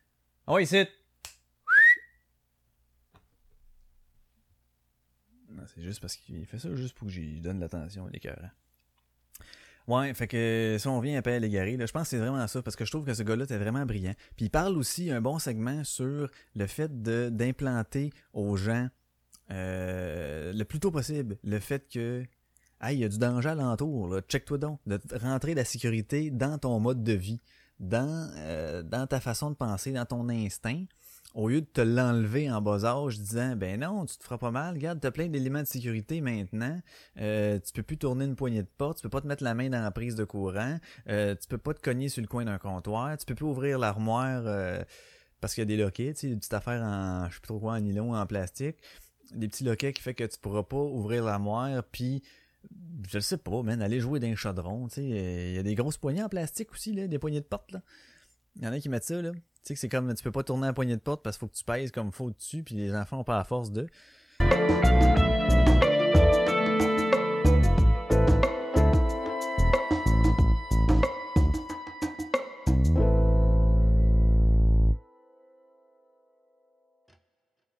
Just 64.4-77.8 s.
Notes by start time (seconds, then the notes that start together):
Already playing: D3 F3 A3 B3 F4 A4 D5 F5 B5
64.51 A4, cross-stick, shaker
64.69 djembe bass
64.84 B1 A3 F5, shaker
65.01 djembe tone, shaker
65.16 B1 E5, kick, shaker
65.48 B1, shaker
65.66 B1, djembe slap, djembe tone, djembe bass, shaker
65.82 B4 D5, cross-stick, shaker
65.99 F4
66.13 E2 B3 A4 E5, kick, djembe bass, shaker
66.17 D5
66.32 djembe tone, shaker
66.46 A3 A4, djembe slap, shaker
66.66 djembe slap
66.79 djembe slap, djembe tone, shaker
66.97 djembe tone, shaker
67.13 cross-stick, shaker
67.45 D2 B4, djembe tone, shaker
67.62 F1 F4, shaker
67.77 A1 B5, kick, shaker
68.10 A1 C4 E4 A4 B4, shaker
68.27 A1, kick, djembe slap, djembe tone, djembe bass, shaker
68.43 cross-stick, shaker
68.74 D2 C4 E4 A4, shaker
68.78 C5
68.93 kick, djembe tone, shaker
69.09 shaker
69.26 djembe slap
69.41 shaker
69.58 E1, shaker
69.73 cross-stick, shaker
69.91 djembe bass
70.06 A1, shaker
70.24 djembe tone, shaker
70.38 A1, kick, shaker
70.71 A1, shaker
70.88 A1, djembe slap, djembe tone, djembe bass, shaker
71.03 cross-stick, shaker
71.36 D2, kick, djembe bass, shaker
71.54 djembe tone, shaker
71.70 djembe slap, shaker
71.87 djembe slap
72.02 djembe slap, djembe tone, shaker
72.19 djembe tone, shaker
72.34 cross-stick, shaker
72.66 C2, djembe tone, shaker
72.84 E2, shaker
72.95 A1 C4 E4
73.00 A4 B4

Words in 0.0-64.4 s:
Ah ici. Non, c'est juste parce qu'il fait ça juste pour que j'y donne l'attention, l'écœurant. Ouais, fait que si on vient à égaré, là, je pense que c'est vraiment ça, parce que je trouve que ce gars-là était vraiment brillant. Puis il parle aussi un bon segment sur le fait de d'implanter aux gens euh, le plus tôt possible le fait que Hey, il y a du danger alentour, là. Check-toi donc. De rentrer la sécurité dans ton mode de vie, dans, euh, dans ta façon de penser, dans ton instinct, au lieu de te l'enlever en bas âge, disant ben non, tu te feras pas mal, regarde, t'as plein d'éléments de sécurité maintenant, euh, tu peux plus tourner une poignée de porte, tu peux pas te mettre la main dans la prise de courant, euh, tu peux pas te cogner sur le coin d'un comptoir, tu peux plus ouvrir l'armoire euh, parce qu'il y a des loquets, tu sais, des petites affaires en, je sais plus trop quoi, en nylon en plastique, des petits loquets qui fait que tu pourras pas ouvrir l'armoire, puis je sais pas, man, aller jouer d'un chaudron, tu sais, il y a des grosses poignées en plastique aussi, là, des poignées de porte, là. Il y en a qui mettent ça, là. Sais que c'est comme, tu peux pas tourner la poignée de porte parce qu'il faut que tu pèses comme faut dessus, puis les enfants ont pas la force de.